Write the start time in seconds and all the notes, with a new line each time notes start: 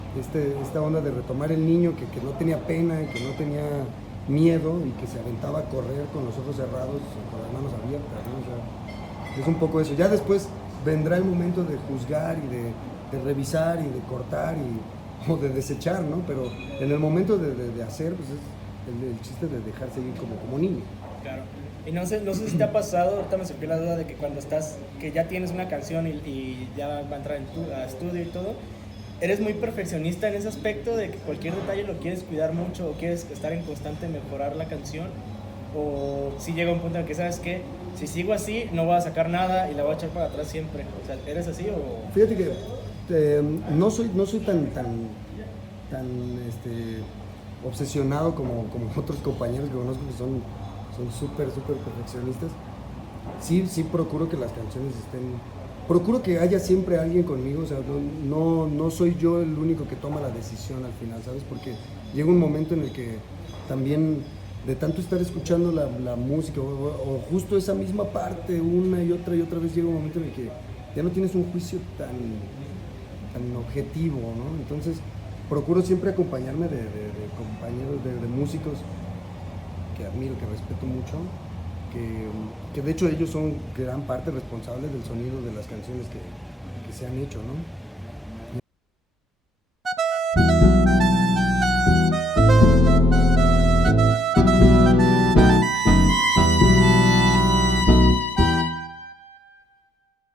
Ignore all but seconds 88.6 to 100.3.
89.86 F#5
89.98 E5
90.36 E2 E3 G3 B3 F#4 F#5
90.48 E5
90.61 B1 B2 E3 G3 B3 F#4
90.86 G5
91.00 A5
91.36 G5
91.61 F#5
91.86 E2 E3 G3 B3 F#4
92.12 D#5
92.36 A1 A2 E3 A3 C4 A4 E5
92.49 C5
92.59 E1 E2 E3 A3 C4
92.63 A4
92.86 E5
93.12 F#5
93.36 E5
93.85 A1 A2 E3 A3 C4 A4 F#5
93.98 E5
94.34 B1 B2 E3 G3 B3 E4 G4 F#5
94.47 E5
94.59 B1 B2 E3 G3 B3 E4 G4
94.86 G5
94.99 A5
95.35 B1 B2 D#3 A3 B3 D#4 F#4 G5
95.49 A5
95.62 B5
95.85 F#1 F#2 D#3 A3 B3 D#4 F#4
96.10 C6
96.35 E2 E3 G3 B3 E4 G4 B5
96.60 B1 B2 E3 G3 B3 E4 G4
96.84 A5
97.35 B5
97.87 B1 B2 D#3 A3 B3 D#4 F#4
98.37 E2 G3 B3 E4 G4 G5 B5